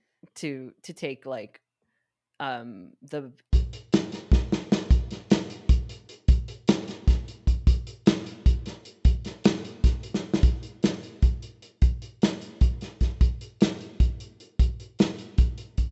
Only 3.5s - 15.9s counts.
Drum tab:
HH |x-x-x-x-------|x-x-x-x-x-x-x-|x-x-x-x-x-x-x-|x-x-x-x-x-x-x-|
SD |----o-o-o-o-o-|--o-o---------|----o-o-o-----|----o-----o---|
BD |o-------o-----|o-------o-----|o-------o---o-|o-------o-----|

HH |x-x-x-x-x-x---|x-x-x-x-x-x-x-|x-x-x-x-x-x-x-|x-x-x-x-x-x-x-|
SD |--o-o---o--o-o|----o---------|----o-----o-o-|----o---------|
BD |o-------o-----|o-------o-----|o-------o---o-|o-------o-----|

HH |x-x-x-x-x-x-x-|
SD |----o---------|
BD |o-------o---o-|